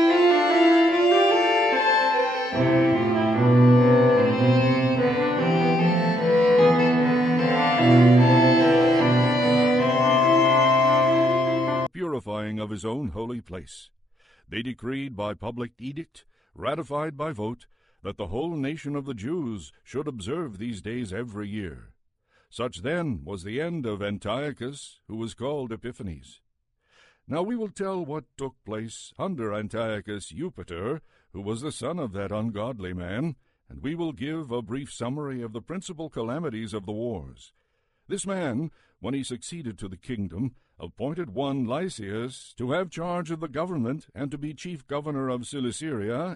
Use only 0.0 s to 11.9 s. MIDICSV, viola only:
0, 0, Header, 1, 2, 480
1, 0, Start_track
1, 0, Tempo, 813008
1, 63, Time_signature, 3, 2, 24, 8
1, 2943, Tempo, 803213
1, 5343, Tempo, 824176
1, 7012, End_track
2, 0, Start_track
2, 0, Title_t, "Viola"
2, 0, Program_c, 0, 41
2, 0, Note_on_c, 0, 64, 82
2, 58, Note_on_c, 0, 65, 78
2, 67, Note_off_c, 0, 64, 0
2, 179, Note_on_c, 0, 62, 78
2, 188, Note_off_c, 0, 65, 0
2, 296, Note_on_c, 0, 64, 78
2, 305, Note_off_c, 0, 62, 0
2, 532, Note_off_c, 0, 64, 0
2, 536, Note_on_c, 0, 65, 69
2, 655, Note_on_c, 0, 67, 66
2, 664, Note_off_c, 0, 65, 0
2, 773, Note_on_c, 0, 69, 73
2, 782, Note_off_c, 0, 67, 0
2, 1016, Note_on_c, 0, 60, 67
2, 1025, Note_off_c, 0, 69, 0
2, 1498, Note_off_c, 0, 60, 0
2, 1501, Note_on_c, 0, 64, 57
2, 1739, Note_on_c, 0, 65, 56
2, 1748, Note_off_c, 0, 64, 0
2, 1858, Note_off_c, 0, 65, 0
2, 1862, Note_on_c, 0, 64, 55
2, 1978, Note_off_c, 0, 64, 0
2, 1982, Note_on_c, 0, 62, 59
2, 2462, Note_on_c, 0, 60, 60
2, 2471, Note_off_c, 0, 62, 0
2, 2937, Note_off_c, 0, 60, 0
2, 2941, Note_on_c, 0, 59, 66
2, 2988, Note_off_c, 0, 59, 0
2, 3059, Note_on_c, 0, 62, 65
2, 3182, Note_on_c, 0, 60, 61
2, 3191, Note_off_c, 0, 62, 0
2, 3304, Note_off_c, 0, 60, 0
2, 3306, Note_on_c, 0, 59, 64
2, 3354, Note_off_c, 0, 59, 0
2, 3425, Note_on_c, 0, 57, 63
2, 3894, Note_off_c, 0, 57, 0
2, 3902, Note_on_c, 0, 59, 62
2, 4374, Note_on_c, 0, 60, 68
2, 4383, Note_off_c, 0, 59, 0
2, 4489, Note_off_c, 0, 60, 0
2, 4492, Note_on_c, 0, 62, 68
2, 4615, Note_on_c, 0, 64, 68
2, 4624, Note_off_c, 0, 62, 0
2, 4731, Note_off_c, 0, 64, 0
2, 4735, Note_on_c, 0, 65, 66
2, 4782, Note_off_c, 0, 65, 0
2, 4853, Note_on_c, 0, 64, 63
2, 5342, Note_on_c, 0, 62, 58
2, 5350, Note_off_c, 0, 64, 0
2, 5578, Note_off_c, 0, 62, 0
2, 5581, Note_on_c, 0, 59, 56
2, 5817, Note_on_c, 0, 60, 56
2, 5826, Note_off_c, 0, 59, 0
2, 5933, Note_off_c, 0, 60, 0
2, 5937, Note_on_c, 0, 62, 52
2, 6057, Note_off_c, 0, 62, 0
2, 6060, Note_on_c, 0, 64, 57
2, 6179, Note_off_c, 0, 64, 0
2, 6184, Note_on_c, 0, 62, 47
2, 6300, Note_on_c, 0, 60, 45
2, 6308, Note_off_c, 0, 62, 0
2, 6421, Note_off_c, 0, 60, 0
2, 6423, Note_on_c, 0, 62, 50
2, 6537, Note_off_c, 0, 62, 0
2, 6541, Note_on_c, 0, 64, 53
2, 6656, Note_off_c, 0, 64, 0
2, 6660, Note_on_c, 0, 65, 46
2, 6772, Note_off_c, 0, 65, 0
2, 6775, Note_on_c, 0, 64, 46
2, 6822, Note_off_c, 0, 64, 0
2, 6898, Note_on_c, 0, 62, 47
2, 6945, Note_off_c, 0, 62, 0
2, 7012, End_track
0, 0, End_of_file